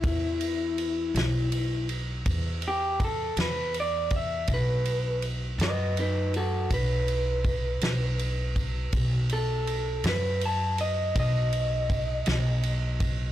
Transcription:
<<
  \new Staff \with { instrumentName = "Clean electric guitar" } { \time 12/8 \key b \phrygian \tempo 4. = 54 e'2~ e'8 r4 g'8 a'8 b'8 d''8 e''8 | b'4 r8 <b' dis''>8 <dis' b'>8 <fis' a'>8 b'2. | r8 a'4 b'8 a''8 dis''8 dis''2. | }
  \new Staff \with { instrumentName = "Upright bass" } { \clef bass \time 12/8 \key b \phrygian e,4. b,,4. e,4. e,4. | b,,4. fis,4. b,,4. b,,4. | b,,4. fis,4. b,,4. b,,4. | }
  \new DrumStaff \with { instrumentName = "Drums" } \drummode { \time 12/8 <bd cymr>8 cymr8 cymr8 <cymr sn>8 cymr8 cymr8 <bd cymr>8 cymr8 <bd cymr>8 <cymr sn>8 cymr8 <bd cymr>8 | <bd cymr>8 cymr8 cymr8 <cymr sn>8 cymr8 cymr8 <bd cymr>8 cymr8 <bd cymr>8 <cymr sn>8 cymr8 <bd cymr>8 | <bd cymr>8 cymr8 cymr8 <cymr sn>8 cymr8 cymr8 <bd cymr>8 cymr8 <bd cymr>8 <cymr sn>8 cymr8 <bd cymr>8 | }
>>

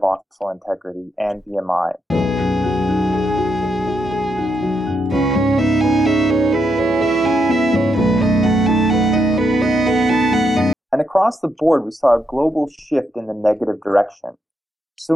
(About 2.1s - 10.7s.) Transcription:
<<
  \new Staff \with { instrumentName = "Violin" } { \time 6/8 \key cis \minor \tempo 4. = 42 gis'2. | b'16 cis''16 e''16 gis''16 e''16 cis''16 b'16 cis''16 e''16 gis''16 e''16 cis''16 | b'16 dis''16 fis''16 a''16 fis''16 dis''16 b'16 dis''16 fis''16 a''16 fis''16 dis''16 | }
  \new Staff \with { instrumentName = "Harp" } { \time 6/8 \key cis \minor gis'16 fis''16 fis''16 fis''16 gis'16 dis''16 dis''16 dis''16 gis'16 fis''16 dis''16 fis''16 | cis'16 b'16 b'16 b'16 cis'16 gis'16 gis'16 gis'16 cis'16 b'16 gis'16 b'16 | b'16 a''16 a''16 a''16 b'16 fis''16 fis''16 fis''16 b'16 a''16 fis''16 a''16 | }
  \new Staff \with { instrumentName = "Felt piano" } { \time 6/8 \key cis \minor << { b'2~ b'8 r8 | r2. | r2. | } \\ { b,,16 fis,16 fis16 dis'16 gis'16 fis'16 gis'16 fis'16 gis'16 dis'16 fis16 fis,16 | cis,16 gis,16 b16 cis'16 gis'16 b'16 gis'16 b'16 gis'16 cis'16 b16 gis,16 | b,,16 fis,16 a16 dis'16 a'16 dis'16 a'16 dis'16 a'16 dis'16 a16 fis,16 | } >> }
  \new Staff \with { instrumentName = "Cello" } { \time 6/8 \key cis \minor fis2. | cis'8 dis'4 e'4. | a4. b4. | }
>>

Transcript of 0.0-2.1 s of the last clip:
voxel integrity and BMI?